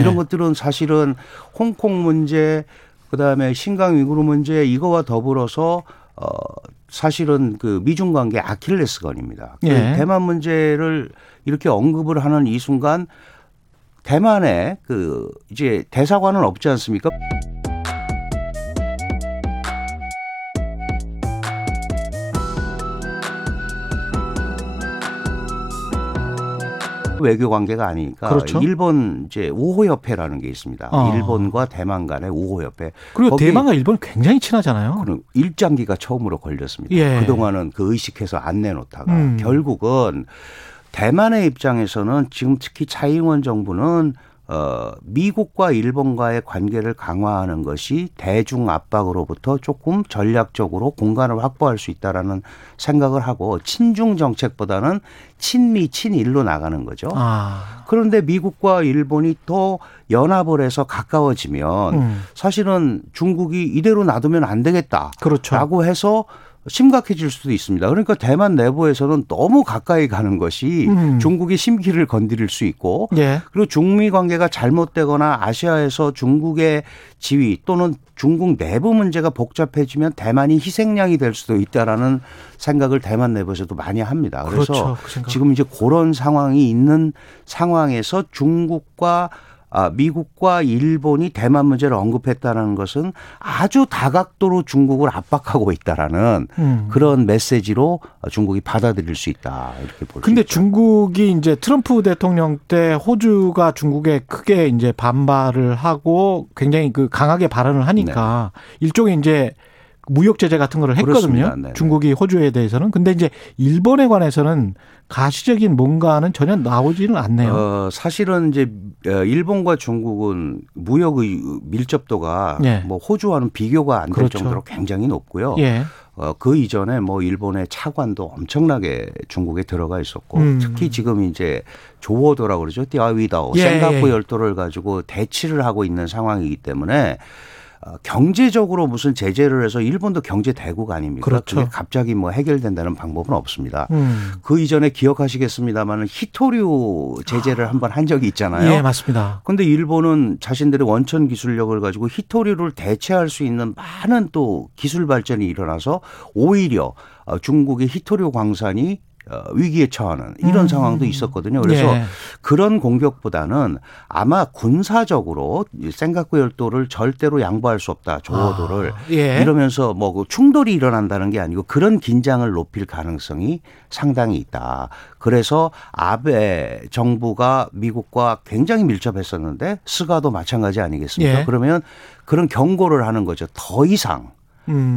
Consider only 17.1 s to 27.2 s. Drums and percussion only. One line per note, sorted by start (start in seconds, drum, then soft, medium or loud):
17.31 kick loud
17.42 closed hi-hat medium
17.65 kick loud
17.65 closed hi-hat medium
17.87 clap loud
17.87 closed hi-hat medium
18.09 kick medium
18.09 closed hi-hat medium
18.32 kick loud
18.32 closed hi-hat medium
18.54 open hi-hat soft
18.76 kick loud
18.76 closed hi-hat medium
18.99 closed hi-hat medium
19.10 kick loud
19.21 closed hi-hat medium
19.44 kick loud
19.66 clap loud
19.66 closed hi-hat medium
19.88 closed hi-hat medium
20.11 closed hi-hat medium
20.55 kick loud
20.55 closed hi-hat medium
20.89 kick loud
21.00 closed hi-hat medium
21.23 kick medium
21.23 open hi-hat medium
21.45 clap loud
21.45 closed hi-hat medium
21.67 kick loud
21.67 closed hi-hat medium
21.75 closed hi-hat medium
21.82 closed hi-hat medium
21.90 kick loud
21.90 closed hi-hat medium
21.97 closed hi-hat medium
22.01 closed hi-hat soft
22.05 closed hi-hat soft
22.12 open hi-hat soft
22.35 kick loud
22.35 closed hi-hat medium
22.35 crash loud
22.57 kick medium
22.79 cross-stick medium
22.79 closed hi-hat medium
23.02 closed hi-hat medium
23.24 clap loud
23.24 closed hi-hat medium
23.46 kick loud
23.46 closed hi-hat medium
23.69 closed hi-hat medium
23.91 kick loud
23.91 closed hi-hat medium
24.14 kick loud
24.14 closed hi-hat medium
24.36 kick medium
24.36 closed hi-hat medium
24.58 cross-stick medium
24.58 closed hi-hat medium
24.81 closed hi-hat medium
25.03 clap loud
25.03 closed hi-hat medium
25.26 kick loud
25.26 closed hi-hat medium
25.48 closed hi-hat medium
25.71 open hi-hat medium
25.93 kick loud
25.93 closed hi-hat medium
26.15 kick medium
26.37 cross-stick medium
26.37 closed hi-hat medium
26.60 closed hi-hat medium
26.82 clap loud
26.82 closed hi-hat medium
27.05 kick loud
27.05 closed hi-hat medium